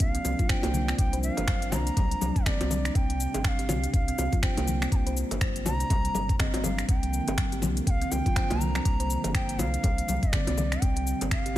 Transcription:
Already playing: F3 A#3 D4
0.00 C2 F5, kick, closed hi-hat, muted conga, shaker
0.15 C4, closed hi-hat, shaker
0.25 C2 C4, high bongo, low bongo, muted conga, shaker
0.39 F4, kick, closed hi-hat, high conga, shaker
0.49 C5 G5, finger snap, kick, closed hi-hat, shaker
0.63 C2 A#3, closed hi-hat, high bongo, low bongo, muted conga, shaker
0.74 high conga, low conga, shaker
0.88 C4, finger snap, muted conga, shaker
0.98 C2 G3 G5, kick, closed hi-hat, shaker
1.13 C5, closed hi-hat, muted conga, shaker
1.23 F5, shaker
1.37 G1, closed hi-hat, low bongo, shaker
1.48 C5, finger snap, kick, closed hi-hat, muted conga, high conga, shaker
1.62 closed hi-hat, shaker
1.72 C2 A#5, high bongo, muted conga, high conga, low conga, shaker
1.87 closed hi-hat, shaker
1.97 C2 G3, kick, closed hi-hat, low bongo, muted conga, high conga, shaker
2.11 closed hi-hat, shaker
2.21 C2 G3, low bongo, muted conga, high conga, shaker
2.36 kick, closed hi-hat, shaker
2.46 C4 D5, finger snap, kick, closed hi-hat, low bongo, low conga, shaker
2.61 C2 C4, closed hi-hat, high bongo, muted conga, shaker
2.70 G3, low bongo, high conga, low conga, shaker
2.85 finger snap, closed hi-hat, muted conga, shaker
2.95 C2 C3 G3 C4 G5, kick, closed hi-hat, shaker
3.10 closed hi-hat, muted conga
3.20 shaker
3.34 G1 C4, closed hi-hat, low bongo, shaker
3.44 F5 G5, finger snap, kick, closed hi-hat, muted conga, high conga, shaker
3.59 G4, closed hi-hat, shaker
3.69 C2, high bongo, muted conga, high conga, low conga, shaker
3.84 closed hi-hat, shaker
3.94 C2 F5, kick, closed hi-hat, muted conga, shaker
4.08 C4, closed hi-hat, shaker
4.18 C2 C4, high bongo, low bongo, muted conga, shaker
4.32 F4, kick, closed hi-hat, high conga, shaker
4.43 C5 G5, finger snap, kick, closed hi-hat, shaker
4.57 C2 A#3, closed hi-hat, high bongo, low bongo, muted conga, shaker
4.67 high conga, low conga, shaker
4.82 C4, finger snap, muted conga, shaker
4.92 C2 G3 A#5, kick, closed hi-hat, shaker
4.96 G5
5.07 C5, closed hi-hat, muted conga, shaker
5.17 shaker
5.31 G1, closed hi-hat, low bongo, shaker
5.41 C5, finger snap, kick, closed hi-hat, muted conga, high conga, shaker
5.56 closed hi-hat, shaker
5.65 C2 A#5, high bongo, muted conga, high conga, low conga, shaker
5.80 closed hi-hat, shaker
5.90 C2 G3, kick, closed hi-hat, low bongo, muted conga, high conga, shaker
6.05 closed hi-hat, shaker
6.14 G1 G3, low bongo, muted conga, high conga, shaker
6.29 kick, closed hi-hat, shaker
6.39 C4 D#5, finger snap, kick, closed hi-hat, low bongo, low conga, shaker
6.54 G1 C4, closed hi-hat, high bongo, muted conga, shaker
6.64 G3 F5, low bongo, high conga, low conga, shaker
6.78 finger snap, closed hi-hat, muted conga, shaker
6.89 C2 D3 F3 A#3 C4 G5, kick, closed hi-hat, shaker
7.03 closed hi-hat, muted conga
7.13 shaker
7.28 G1 C4, closed hi-hat, low bongo, shaker
7.38 finger snap, kick, closed hi-hat, muted conga, high conga, shaker
7.52 G4, closed hi-hat, shaker
7.62 C2, high bongo, muted conga, high conga, low conga, shaker
7.77 closed hi-hat, shaker
7.87 C2 F5 G5, kick, closed hi-hat, muted conga, shaker
8.02 C4, closed hi-hat, shaker
8.11 C2 C4 G5, high bongo, low bongo, muted conga, shaker
8.26 F4, kick, closed hi-hat, high conga, shaker
8.36 C5, finger snap, kick, closed hi-hat, shaker
8.50 C2 A#3, closed hi-hat, high bongo, low bongo, muted conga, shaker
8.60 A#5, high conga, low conga, shaker
8.75 C4, finger snap, muted conga, shaker
8.85 C2 G3, kick, closed hi-hat, shaker
9.00 C5, closed hi-hat, muted conga, shaker
9.10 shaker
9.24 G1, closed hi-hat, low bongo, shaker
9.34 C5 G5, finger snap, kick, closed hi-hat, muted conga, high conga, shaker
9.49 closed hi-hat, shaker
9.59 C2 F5, high bongo, muted conga, high conga, low conga, shaker
9.74 closed hi-hat, shaker
9.83 C2 G3, kick, closed hi-hat, low bongo, muted conga, high conga, shaker
9.98 closed hi-hat, shaker
10.08 C2 G3, low bongo, muted conga, high conga, shaker
10.23 kick, closed hi-hat, shaker
10.33 C4 D5, finger snap, kick, closed hi-hat, low bongo, low conga, shaker
10.47 C2 C4, closed hi-hat, high bongo, muted conga, shaker
10.57 G3, low bongo, high conga, low conga, shaker
10.72 finger snap, closed hi-hat, muted conga, shaker
10.82 C2 C3 G3 C4 G5, kick, closed hi-hat, shaker
10.96 closed hi-hat, muted conga
11.07 shaker
11.21 G1 C4, closed hi-hat, low bongo, shaker
11.31 F5, finger snap, kick, closed hi-hat, muted conga, high conga, shaker
11.46 G4, closed hi-hat, shaker

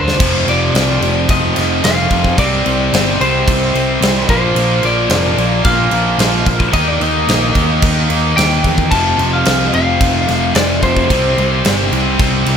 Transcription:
Already playing: D2 D3 A3 D4 C5
0.08 snare
0.19 F1 F2 C3 F3, kick, crash
0.46 F1 F2 C3 F3 D5, crash
0.73 C2 F2 C3 F3, snare, crash
1.01 F1 F2 C3 F3, crash
1.28 F1 F2 C3 F3 D#5, kick, crash
1.55 F1 F2 C3 F3, snare, crash
1.83 F1 F2 C3 F3 F5, snare, crash
2.10 F1 F2 C3 F3, kick, crash
2.24 kick
2.38 C2 C3 G3 C4 D5, kick, crash
2.66 C2 C3 G3 C4, crash
2.93 G1 C3 G3 C4, snare, crash
3.21 C2 C3 G3 C4 C5, crash
3.48 C2 C3 G3 C4, kick, crash
3.74 C2 C3 G3 C4, crash
4.01 C2 C3 G3 C4, snare, crash
4.29 A#1 A#2 F3 A#3 C5, kick, crash
4.55 A#1 A#2 F3 A#3, crash
4.83 A#1 A#2 F3 A#3 D5, crash
5.09 F1 A#2 F3 A#3, snare, crash
5.37 A#1 A#2 F3 A#3, crash
5.65 A#1 A#2 F3 A#3 F5, kick, crash
5.91 A#1 A#2 F3 A#3, crash
6.18 A#1 A#2 F3 A#3, snare, crash
6.46 A#1 A#2 F3 A#3, kick, crash
6.60 kick
6.73 D#2 D#3 A#3 D#4 D#5, kick, crash
6.87 D5
7.01 D#2 D#3 A#3 D#4 D#5, crash
7.27 A#1 D#3 A#3 D#4, snare, crash
7.55 D#2 D#3 A#3 D#4, kick, crash
7.82 D#2 D#3 A#3 D#4, kick, crash
8.09 D#2 D#3 A#3 D#4, crash
8.37 D#2 D#3 A#3 D#4 G5, snare, crash
8.64 E2 D#3 A#3 D#4, kick, crash
8.78 kick
8.91 F1 F2 C3 F3 A5, kick, crash
9.18 F1 F2 C3 F3, crash
9.33 F5
9.45 C2 F2 C3 F3, snare, crash
9.73 F1 F2 C3 F3 F5, crash
10.01 F1 F2 C3 F3, kick, crash
10.28 F1 F2 C3 F3, snare, crash
10.55 F1 F2 C3 F3 D5, snare, crash
10.83 F1 F2 C3 F3 C5, kick, crash
10.97 kick
11.10 C2 C3 G3 C4, kick, crash
11.38 C2 C3 G3 C4, crash
11.65 G1 C3 G3 C4, snare, crash
11.92 C2 C3 G3 C4, crash
12.19 C2 C3 G3 C4, kick, crash
12.46 C2 C3 G3 C4, crash

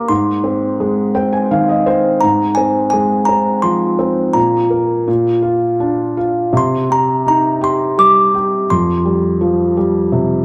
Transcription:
Already playing: A#3 G4 A#4
0.09 G#2 C6
0.44 C4
0.80 G#3
1.15 C4 G5
1.33 G#5
1.51 D#3 F5
1.69 D#5
1.86 C4 C5
2.21 G#2 A#5
2.55 C4 G#5
2.90 G#3 G#5
3.25 C4 A#5
3.62 F3 C6
3.99 C4
4.33 A#2 A#5
4.70 A#4
5.08 A#2
5.42 F4
5.80 D4
6.17 F4
6.53 C3
6.57 C6
6.90 G4 A#5
7.27 D#4 A#5
7.61 G4 C6
7.98 G3 D6
8.34 G4
8.70 F2 C6
9.05 G3
9.41 F3
9.77 G3
10.12 C3

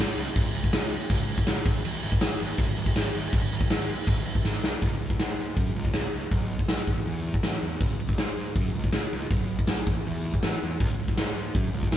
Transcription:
0.00 C#2
0.17 C#2, crash
0.36 C#2, kick, crash
0.54 C#2, crash
0.64 kick
0.73 C#2, snare, crash
0.92 crash
1.10 C#2, kick, crash
1.29 crash
1.38 kick
1.47 C#2, snare, crash
1.66 G#1, kick, crash
1.85 G#1, crash
2.03 G#1, crash
2.12 kick
2.21 G#1, snare, crash
2.40 G#1, crash
2.58 G#1, kick, crash
2.77 G#1, crash
2.86 kick
2.96 G#1, snare, crash
3.15 G#1, crash
3.33 G#1, kick, crash
3.52 G#1, crash
3.61 kick
3.70 G#1, snare, crash
3.89 crash
4.07 G#1, kick, crash
4.26 crash
4.35 kick
4.44 G#1, snare
4.64 C2, snare
4.82 C#2, kick, open hi-hat
5.01 C#2
5.10 kick
5.19 G#2, snare, open hi-hat
5.38 G#2
5.57 F#2, kick, open hi-hat
5.76 C#2
5.85 kick
5.94 C#2, snare, open hi-hat
6.13 C#2
6.31 B1, kick, open hi-hat
6.59 kick
6.68 B1, snare, open hi-hat
6.87 A1, kick
7.06 E2, open hi-hat
7.34 kick
7.43 A1, snare, open hi-hat
7.62 E2
7.81 C#2, kick, open hi-hat
7.99 C#2
8.09 kick
8.18 G#2, snare, open hi-hat
8.37 G#2
8.55 F#2, kick, open hi-hat
8.74 C#2
8.84 kick
8.93 C#2, snare, open hi-hat
9.13 C#2
9.30 B1, kick, open hi-hat
9.59 kick
9.67 B1, snare, open hi-hat
9.87 A1, kick
10.05 E2, open hi-hat
10.34 kick
10.43 A1, snare, open hi-hat
10.63 E2
10.80 C#2, kick, open hi-hat
10.99 C#2
11.08 kick
11.17 G#2, snare, open hi-hat
11.36 G#2
11.55 F#2, kick, open hi-hat
11.73 C#2
11.83 kick
11.91 C#2, snare, open hi-hat

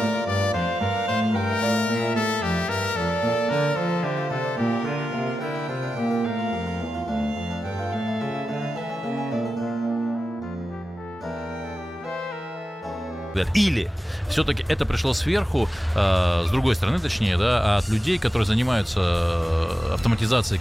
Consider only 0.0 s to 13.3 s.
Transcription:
Already playing: A#4 D5
0.00 A2 G4
0.14 F4
0.27 G2 D5
0.41 F4
0.54 F2 D4 C5 F5
0.80 G2 A#4
0.94 D4
1.08 A2 C5
1.21 F4
1.34 G2 A#4 G5
1.49 E4
1.61 A2 F4 D5
1.76 E4
1.88 A#2 E5
2.03 E4
2.15 A2 G4 A4
2.29 E4
2.42 F2 D4 G4
2.55 E4
2.68 G2 A#4
2.82 G4
2.96 F2 A4 D5
3.09 A4
3.22 A#2 A#4
3.35 A4
3.49 D3 D4 A#4
3.61 A4
3.75 F3 A4 C5 D5
3.89 F4
4.03 D3 E4 G4
4.17 F4
4.30 C3 D4 A4
4.44 D5
4.57 A#2 G4 A#4
4.71 G4
4.85 D3 F4 A4
4.99 G4
5.13 C3 A#3
5.27 G4
5.40 D3 E4 A#4 G5
5.55 D4
5.68 C3 C4 F4
5.83 D4
5.96 A#2 A#3 G4
6.11 A#4
6.24 A2 A#4 F5
6.39 F4
6.53 F2 G4
6.67 F4
6.80 E2
6.94 F4
7.08 D2 D4 A4 F5
7.36 F2
7.51 D4
7.65 G2 G5
7.79 F4
7.93 A2 F5
8.07 E4
8.20 C#3 F4 E5
8.35 E4
8.49 D3 A3 F5
8.62 E4
8.76 E3 A4 E5
8.89 C#4
9.03 C#3 A#3
9.18 C#4
9.31 A#2 A3 D5
9.45 A4
9.57 A#2 D4 F4
9.89 D4
10.16 E4
10.42 F2 F4
10.70 G4
10.97 A4
11.21 E2 D4 E4 A#4 G5
11.64 A4
11.77 G4
12.04 E3 C5 E5
12.32 A#4
12.57 A4
12.83 E2 C#4 E4 C#5
13.11 G4

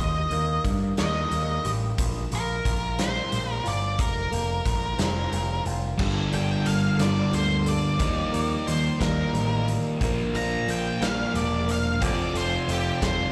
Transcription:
Already playing: D#2
0.00 D#3 D#5
0.31 D#2 A#3, closed hi-hat
0.64 G2 G4, kick, closed hi-hat
0.97 D#2 D#4 D#5, snare, closed hi-hat
1.31 D#2 A#3, closed hi-hat
1.65 A1 G4, closed hi-hat
1.98 A#1 A#2, kick, closed hi-hat
2.32 A#1 A#3 A#4, closed hi-hat
2.65 A#1 F4, kick, closed hi-hat
2.98 C4 C5, snare, closed hi-hat
3.31 A#1 A#3, closed hi-hat
3.51 A#4
3.64 G1 F4 D5, closed hi-hat
3.98 F1 F2 A#4, kick, closed hi-hat
4.31 F1 A#3, closed hi-hat
4.65 A#1 F4, kick, closed hi-hat
4.98 F1 C4, snare, closed hi-hat
5.31 F1 A#3, closed hi-hat
5.65 F1 F4, closed hi-hat
5.97 G1 G2 D3 G3 A#3 D4 A4, kick, crash
6.31 G1 G3 A#3 D4 A4 G5, closed hi-hat
6.63 G1 G3 A#3 D4 F5, closed hi-hat
6.67 A4
6.98 G1 G3 A#3 D4 A4 D5, snare, closed hi-hat
7.31 D2 G3 A#3 D4 A4 C5, closed hi-hat
7.65 G3 A#3 D4 A4 D5, closed hi-hat
7.98 D#2 D#3 F3 G3 A#3 D#4 A#4, kick, closed hi-hat
8.32 D#2 G3 D#4 A#4, closed hi-hat
8.66 D#2 F3 G3 D#4 A#4 C5, closed hi-hat
8.99 D#2 G3 D#4 A#4, kick, snare, closed hi-hat
9.32 A1 F3 G3 D#4 A#4, closed hi-hat
9.67 G3 D#4 A#4, closed hi-hat
10.00 A#1 A#2 D3 F3 A#3 D4 A#4, kick, closed hi-hat
10.33 A#1 F3 A#3 D4 A#4 A#5, closed hi-hat
10.67 A#1 F3 A#3 D4 A#4 G5, closed hi-hat
11.01 A#1 F3 A#3 D4 A#4 F5, snare, closed hi-hat
11.33 E1 F3 A#3 D4 A#4 D5, closed hi-hat
11.66 F3 A#3 D4 A#4, closed hi-hat
11.72 F5
12.00 F1 F2 C3 F3 C4 F4 A4, kick, closed hi-hat
12.04 F3 D5
12.34 F1 C4 F4 A4 C5, closed hi-hat
12.67 F1 F3 C4 F4 A4, closed hi-hat
12.71 G4
13.01 F1 C4 F4 A4 C5, kick, snare, closed hi-hat

